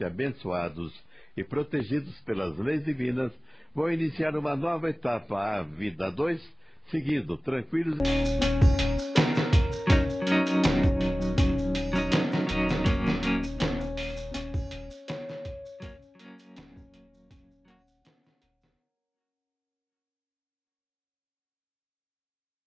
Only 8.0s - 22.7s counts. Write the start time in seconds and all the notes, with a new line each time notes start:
Already playing: D#1 C#4 F#4
8.05 open hi-hat
8.25 maracas
8.41 D#1 C#4, closed hi-hat, maracas
8.61 kick, triangle, maracas
8.79 D#1, closed hi-hat
8.99 maracas
9.15 A#4, snare, closed hi-hat, maracas
9.35 snare, maracas
9.53 kick, closed hi-hat
9.72 maracas
9.87 F#3 C#4, kick, closed hi-hat, maracas
9.92 D#4
10.10 maracas
10.22 F#3
10.27 C#4, closed hi-hat
10.32 D#4
10.47 closed hi-hat, maracas
10.63 D#1 C#4, snare, closed hi-hat, maracas
10.84 kick, maracas
11.01 closed hi-hat
11.22 maracas
11.38 D#1 C#4, kick, closed hi-hat, maracas
11.58 maracas
11.75 closed hi-hat, triangle
11.93 F#3 C#4, maracas
11.98 D#4
12.12 A#4, snare, closed hi-hat, maracas
12.32 snare, maracas
12.47 D#1 F#3 C#4, closed hi-hat
12.52 D#4
12.69 snare, maracas
12.85 F#3 A#3 C#4, kick, closed hi-hat, maracas
12.89 C#4
13.06 snare, maracas
13.22 F#3 A#3, closed hi-hat
13.27 C#4
13.44 maracas
13.60 D#1 C#4, snare, closed hi-hat, maracas
13.81 maracas
13.97 open hi-hat
14.17 maracas
14.34 D#1 C#4, closed hi-hat, maracas
14.54 kick, triangle, maracas
14.71 D#1, closed hi-hat
14.91 maracas
15.08 C#5, snare, closed hi-hat, maracas
15.29 snare, maracas
15.45 kick, closed hi-hat
15.66 maracas
15.80 F#3 A#3 C#4, kick, closed hi-hat, maracas
15.85 C#4
16.02 maracas
16.15 F#3
16.19 A#3, closed hi-hat
16.25 C#4
16.39 closed hi-hat, maracas
16.56 D#1 C#4, snare, closed hi-hat, maracas
16.76 kick, maracas
16.94 closed hi-hat
17.14 maracas
17.31 D#1 C#4, kick, closed hi-hat, maracas
17.51 maracas
17.65 F#3 A#3 F#5, closed hi-hat, triangle
17.70 F#4
17.88 maracas
18.04 C#4, snare, closed hi-hat, maracas
18.24 snare, maracas
18.42 D#1 A#4, closed hi-hat
18.61 snare, maracas